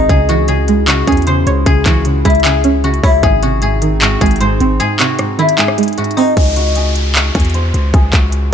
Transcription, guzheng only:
Already playing: D#4 F#4 C5
0.10 G#4
0.29 F#4
0.48 G#4
0.88 F#4
1.08 G#4
1.27 C5
1.66 G#4
1.86 F#4
2.25 E4
2.45 G#4
2.84 F#4
3.04 E4
3.23 G#4
3.43 F#4
3.62 G#4
4.02 F#4
4.21 G#4
4.41 C5
4.80 G#4
5.00 F#4
5.39 E4
5.59 G#4
5.98 F#4
6.17 D#4
6.37 G#4
6.57 F#4
6.76 G#4
7.16 F#4
7.35 G#4
7.55 C5
7.94 G#4
8.13 F#4

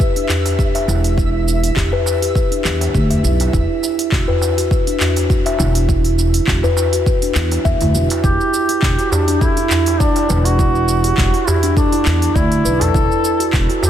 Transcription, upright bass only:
0.88 E1
1.77 E1
2.65 E2
2.95 D2
3.24 B1
3.53 E1
4.12 E1
5.60 E1
6.48 E1
7.36 E2
7.65 E2
7.81 D2
7.95 E1
8.24 E1
8.82 E1
10.30 E1
11.18 E1
12.06 E2
12.35 D2
12.65 B1
12.95 E1
13.53 E1

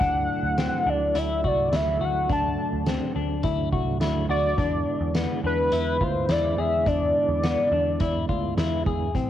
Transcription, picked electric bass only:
0.01 D2
0.43 D2
0.86 D2
1.15 D2
1.44 C2
1.73 D2
2.01 D2
2.29 D2
2.73 D2
3.16 D2
3.44 D2
3.73 C2
4.00 D2
4.29 D2
4.58 E2
5.01 E2
5.44 E2
5.72 E2
6.01 D2
6.29 E2
6.58 E2
6.86 E2
7.29 E2
7.71 E2
8.01 E2
8.29 D2
8.57 E2
8.86 E2
9.15 A1

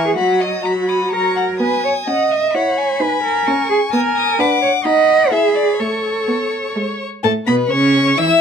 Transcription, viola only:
Already playing: E3
0.19 F#3
0.66 F#3
1.13 F#3
1.60 B3
2.08 C#4
2.55 E4
3.00 D#4
3.47 C#4
3.93 B3
4.39 D4
4.85 D#4
5.32 E4
5.80 A3
6.28 B3
6.76 G#3
7.24 A3
7.47 B3
7.71 C#4
8.18 E4

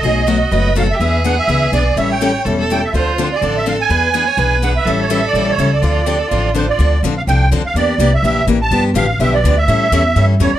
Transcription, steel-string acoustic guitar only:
0.03 B2 F#3 A3 D#4 F#4
0.27 B2 F#3 A3 D#4 F#4
0.51 B2 F#3 A3 D#4 F#4
0.75 B2 F#3 A3 D#4 F#4
1.00 E3 B3 D4 G#4
1.24 E3 B3 D4 G#4
1.49 E3 B3 D4 G#4
1.73 E3 B3 D4 G#4
1.97 E3 G3 C#4 E4 A4
2.21 E3 G3 C#4 E4 A4
2.46 E3 G3 C#4 E4 A4
2.70 E3 G3 C#4 E4 A4
2.94 D3 F3 C4 D4 A4
3.18 D3 F3 C4 D4 A4
3.42 D3 F3 C4 D4 A4
3.66 D3 F3 C4 D4 A4
3.90 E3 B3 D4 G#4
4.14 E3 B3 D4 G#4
4.38 E3 B3 D4 G#4
4.62 E3 B3 D4 G#4
4.87 E3 G3 C#4 E4 A4
5.10 E3 G3 C#4 E4 A4
5.35 E3 G3 C#4 E4 A4
5.58 E3 G3 C#4 E4 A4
5.83 D3 F3 C4 D4 A4
6.06 D3 F3 C4 D4 A4
6.31 D3 F3 C4 D4 A4
6.55 D3 F3 C4 D4 A4
6.79 D3 F3 C4 D4 A4
7.04 D3 F3 C4 D4 A4
7.28 D3 F3 C4 D4 A4
7.52 D3 F3 C4 D4 A4
7.76 E3 A#3 D4 G4
7.99 E3 A#3 D4 G4
8.24 E3 A#3 D4 G4
8.48 E3 A#3 D4 G4
8.71 D3 F3 B3 D4 G4
8.95 D3 F3 B3 D4 G4
9.20 D3 F3 B3 D4 G4
9.45 D3 F3 B3 D4 G4
9.68 E3 G3 C#4 E4 A4
9.92 E3 G3 C#4 E4 A4
10.16 E3 G3 C#4 E4 A4
10.40 E3 G3 C#4 E4 A4

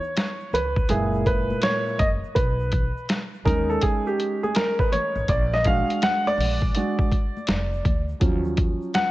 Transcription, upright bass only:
0.53 C#2
0.89 F#1
1.99 F#1
2.36 B1
3.45 D#2
5.15 A1
5.29 A#1
6.38 A#1
7.48 F1
7.85 D2
8.21 D#2

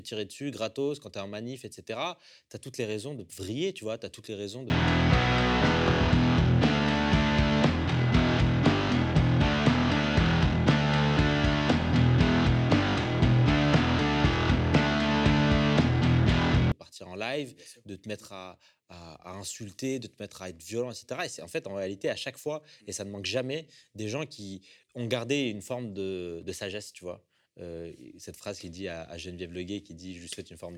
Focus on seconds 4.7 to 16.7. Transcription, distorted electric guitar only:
Already playing: E2 B2 E3
5.10 B2 F#3 B3
5.60 E2 B2 E3
6.11 E2 B2 E3
6.38 E2 B2
6.61 D3 A3 D4
7.12 D3 A3 D4
7.62 E2 B2
7.87 E2 B2
8.12 E2 B2 E3
8.39 E2 B2
8.63 G2 D3 G3
8.89 E2 B2
9.15 E2 B2
9.40 D3 A3 D4
9.66 E2 B2 E3
9.90 D3 A3 D4
10.17 E2 B2 E3
10.42 E2 B2
10.67 D3 A3 D4
11.17 D3 A3 D4
11.69 E2 B2
11.93 E2 B2
12.18 E2 B2 E3
12.44 E2 B2
12.70 G2 D3 G3
12.98 E2 B2
13.22 E2 B2
13.46 D3 A3 D4
13.73 E2 B2 E3
13.97 D3 A3 D4
14.23 E2 B2 E3
14.50 E2 B2
14.74 D3 A3 D4
15.25 D3 A3 D4
15.77 E2 B2
16.02 E2 B2
16.26 E2 B2 E3
16.52 E2 B2

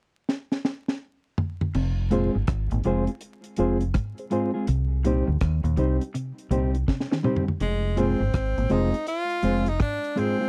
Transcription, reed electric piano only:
2.12 F4 G#4 C5
2.86 F4 G#4 C5
3.58 F4 G#4 C5
4.19 G#4 C5
4.32 F4 G#4 C5
5.05 D#4 G4 C5
5.78 D#4 G4 C5
6.51 D#4 G4 C5
7.11 G4 C5
7.24 D#4 G4 C5
7.97 F4 G#4 C5
8.70 F4 G#4 C5
9.43 F4 G#4 C5
10.16 F4 G#4 C5

